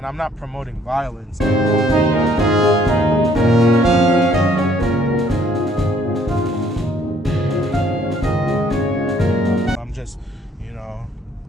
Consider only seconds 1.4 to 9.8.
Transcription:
1.40 tuba G#2, euphonium C3, trombone section C4, woodwind section C5, cornet C5, concert bass drum, snare, crash
1.65 french horn section G#3 D#4 G#4, snare
1.77 snare
1.89 tuba D#2, trombone section D#4, concert bass drum, snare
2.13 euphonium A#2, french horn section G#3 D#4 G#4, cornet A#4, woodwind section A#4
2.25 snare
2.37 euphonium G#2, tuba G#2, trombone section F4, woodwind section G#4, cornet G#4, concert bass drum, snare
2.62 french horn section G#3 D#4 G#4, snare
2.86 tuba D#2, trombone section D#4, concert bass drum, snare
3.11 french horn section G#3 D#4 G#4
3.23 snare
3.34 euphonium A#2, tuba A#2, trombone section C#4, woodwind section A#4, cornet A#4, concert bass drum, snare, crash
3.60 french horn section C#4 F4, snare
3.72 snare
3.83 tuba F2, euphonium F3, woodwind section F5, cornet F5, concert bass drum, snare
4.09 french horn section C#4 F4
4.21 snare
4.31 tuba F#2, euphonium D#3, woodwind section D#5, cornet D#5, concert bass drum, snare
4.55 euphonium C#3, french horn section C#4 F#4, woodwind section C#5, cornet C#5, snare
4.79 tuba C#2, euphonium A#2, woodwind section A#4, cornet A#4, concert bass drum, snare
5.05 french horn section C#4 F#4
5.18 snare
5.27 tuba G#2, euphonium G#2, trombone section F4, woodwind section G#4, cornet G#4, concert bass drum, snare, crash
5.54 french horn section G#3 C#4 F4, snare
5.66 snare
5.78 tuba G#2, trombone section C4, concert bass drum, snare
6.04 french horn section G#3 C#4 F4
6.15 snare
6.27 tuba G#2, trombone section F4, concert bass drum, snare
6.52 french horn section G#3 C4 D#4
6.75 tuba D#2, trombone section D#4, concert bass drum, snare
7.02 french horn section G#3 C4 D#4
7.24 tuba C#2, euphonium G#2, woodwind section G#4, cornet G#4, concert bass drum, snare, crash
7.49 french horn section G#3 C#4 F4, snare
7.62 snare
7.73 tuba G#1, euphonium F3, trombone section C#4, woodwind section F5, cornet F5, concert bass drum, snare
7.98 french horn section G#3 C#4 F4
8.11 snare
8.22 tuba C#2, euphonium D#3, trombone section G#3, woodwind section D#5, cornet D#5, concert bass drum, snare
8.47 french horn section G#3 C#4 F4, snare
8.70 tuba G#1, euphonium C#3, woodwind section C#5, cornet C#5, concert bass drum, snare
8.95 french horn section G#3 C#4 F4
9.08 snare
9.19 tuba F#2, euphonium A#2, woodwind section A#4, cornet A#4, concert bass drum, snare, crash
9.44 french horn section F#3 A#3 D#4, snare
9.56 snare
9.67 tuba F#2, euphonium F#3, trombone section A#3, cornet F#5, woodwind section F#5, concert bass drum, snare

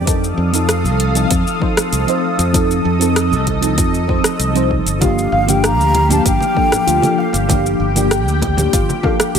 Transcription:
Already playing: fingered electric bass F2
0.05 fm electric piano F3 C4 D#4 A4, analog synth pad A4 F5 D#6, kick, closed hi-hat, shaker
0.24 shaker
0.37 fingered electric bass F2
0.52 fm electric piano F3 C4 D#4 A4, closed hi-hat, shaker
0.69 cross-stick, closed hi-hat, shaker
0.84 fingered electric bass C2, shaker
1.00 closed hi-hat
1.13 fm electric piano F3 C4 D#4 A4, closed hi-hat, shaker
1.31 fingered electric bass F2, kick, closed hi-hat, shaker
1.47 shaker
1.59 fm electric piano F3 C4 D#4 C5, kick
1.77 cross-stick, closed hi-hat, shaker
1.92 fingered electric bass C2, closed hi-hat, shaker
2.06 fm electric piano F3 C4 D#4 C5, closed hi-hat, shaker
2.39 fingered electric bass F2, closed hi-hat, shaker
2.53 fm electric piano F3 C4 D#4 A4, analog synth pad D#5, kick, closed hi-hat, shaker
2.71 shaker
2.85 fingered electric bass F2
2.99 fm electric piano F3 C4 D#4 A4, closed hi-hat, shaker
3.16 cross-stick, closed hi-hat, shaker
3.32 fingered electric bass C2, shaker
3.47 kick, closed hi-hat
3.61 fm electric piano F3 C4 D#4 A4, closed hi-hat, shaker
3.78 fingered electric bass F2, kick, closed hi-hat, shaker
3.94 shaker
4.07 fm electric piano F3 C4 D#4 C5, kick
4.24 cross-stick, closed hi-hat, shaker
4.39 fingered electric bass C2, closed hi-hat, shaker
4.54 fm electric piano F3 C4 D#4 C5, closed hi-hat, shaker
4.71 kick
4.86 fingered electric bass G1, closed hi-hat, shaker
5.00 fm electric piano F3 A#3 D4 G4, synth pluck F4, analog synth pad G4 F5, flute F5, kick, closed hi-hat, high conga, shaker
5.18 shaker
5.32 fingered electric bass G1, synth pluck F5
5.46 fm electric piano F3 A#3 D4 G4, flute G5, closed hi-hat, high conga, shaker
5.63 synth pluck G4, flute A#5, cross-stick, closed hi-hat, shaker
5.79 fingered electric bass D2, shaker
5.94 closed hi-hat, high conga
6.09 fm electric piano F3 A#3 D4 G4, flute A5, closed hi-hat, muted conga, low conga, shaker
6.25 fingered electric bass G1, synth pluck G4, flute G5, kick, closed hi-hat, shaker
6.40 muted conga, high conga, shaker
6.55 fm electric piano F3 A#3 D4 A4, kick
6.72 cross-stick, closed hi-hat, low conga, shaker
6.87 fingered electric bass D2, synth pluck F4, closed hi-hat, shaker
7.01 fm electric piano F3 A#3 D4 A4, closed hi-hat, high conga, shaker
7.18 synth pluck F5, flute F5
7.33 fingered electric bass G1, closed hi-hat, muted conga, shaker
7.47 fm electric piano F3 A#3 D4 G4, synth pluck G4, analog synth pad G5, kick, closed hi-hat, high conga, shaker
7.66 shaker
7.80 fingered electric bass G1
7.94 fm electric piano F3 A#3 D4 G4, closed hi-hat, high conga, shaker
8.11 synth pluck G4, cross-stick, closed hi-hat, shaker
8.26 fingered electric bass D2, shaker
8.42 kick, closed hi-hat, high conga
8.56 fm electric piano F3 A#3 D4 G4, closed hi-hat, muted conga, low conga, shaker
8.73 fingered electric bass G1, synth pluck F4, kick, closed hi-hat, shaker
8.89 high conga, shaker
9.02 fm electric piano F3 A#3 D4 A4, synth pluck F5, kick, muted conga
9.20 cross-stick, closed hi-hat, shaker
9.35 fingered electric bass D2, synth pluck G4, closed hi-hat

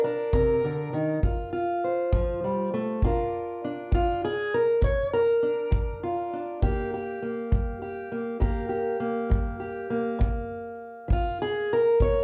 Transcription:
0.04 steel-string acoustic guitar D4 A#4
0.33 steel-string acoustic guitar C3 A#4, kick
0.65 steel-string acoustic guitar D3
0.93 steel-string acoustic guitar D#3
1.23 steel-string acoustic guitar F3 F4, kick
1.53 steel-string acoustic guitar F4
1.84 steel-string acoustic guitar C5
2.12 steel-string acoustic guitar F3, kick
2.44 steel-string acoustic guitar G3
2.74 steel-string acoustic guitar A3
3.02 steel-string acoustic guitar A#2 D4 F4 A#4, kick
3.64 steel-string acoustic guitar D4
3.92 steel-string acoustic guitar F3 F4, kick
4.25 steel-string acoustic guitar G#4
4.54 steel-string acoustic guitar A#4
4.81 steel-string acoustic guitar A#2 C#5, kick
5.13 steel-string acoustic guitar A#4
5.43 steel-string acoustic guitar D4
5.71 steel-string acoustic guitar F3, kick
6.03 steel-string acoustic guitar F4
6.33 steel-string acoustic guitar D4
6.62 steel-string acoustic guitar D#3 A#3 G4, kick
6.94 steel-string acoustic guitar G4
7.22 steel-string acoustic guitar A#3
7.52 steel-string acoustic guitar G3, kick
7.82 steel-string acoustic guitar G4
8.12 steel-string acoustic guitar A#3
8.40 steel-string acoustic guitar D#3 A#3 G4 A#4, kick
8.69 steel-string acoustic guitar G4
9.00 steel-string acoustic guitar A#3
9.30 steel-string acoustic guitar G3, kick
9.60 steel-string acoustic guitar G4
9.90 steel-string acoustic guitar A#3
10.19 steel-string acoustic guitar A#2, kick
11.08 steel-string acoustic guitar F3, kick
11.13 steel-string acoustic guitar F4
11.42 steel-string acoustic guitar G#4
11.73 steel-string acoustic guitar A#4
12.00 steel-string acoustic guitar A#2 C#5, kick

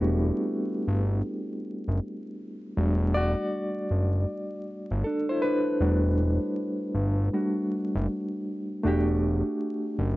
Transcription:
Already playing: analog synth bass E1, reed electric piano G3 A3 B3 C4 D4 E4 F#4 G4 A4 B4
0.88 analog synth bass G1
1.88 analog synth bass F#1
2.77 analog synth bass E1, reed electric piano G3 A3 D4 F#4
3.14 reed electric piano F#4 D5
3.91 analog synth bass F#1
4.91 analog synth bass G1
5.04 reed electric piano D4 A4
5.29 reed electric piano E4 C5
5.42 reed electric piano D4 B4
5.81 analog synth bass E1, reed electric piano G3 A3 D4 F#4
6.94 analog synth bass G1
7.33 reed electric piano G3 A3 D4 F#4
7.95 analog synth bass F#1
8.83 analog synth bass E1, reed electric piano A3 D4 F#4
8.88 reed electric piano G4
9.99 analog synth bass F#1

